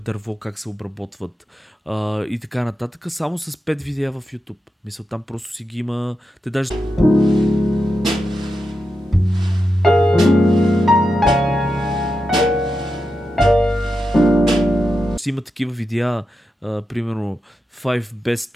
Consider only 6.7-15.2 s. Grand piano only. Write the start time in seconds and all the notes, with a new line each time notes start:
Already playing: F#3 A#3 B3 D#4 F#4 G#4
6.98 F3 G#3 B3
7.02 D#4
9.85 G#4 A#4 F5
10.13 F3
10.18 G#3 A#3
10.25 C#4
10.88 A#5
11.22 G#5
11.26 C#5 F5
12.29 F#5
12.36 A#4 C#5
13.38 F5
13.44 A#4 D5
14.14 F3 G3 A#3 D4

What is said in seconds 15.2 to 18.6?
си има такива видеа, а, примерно 5 best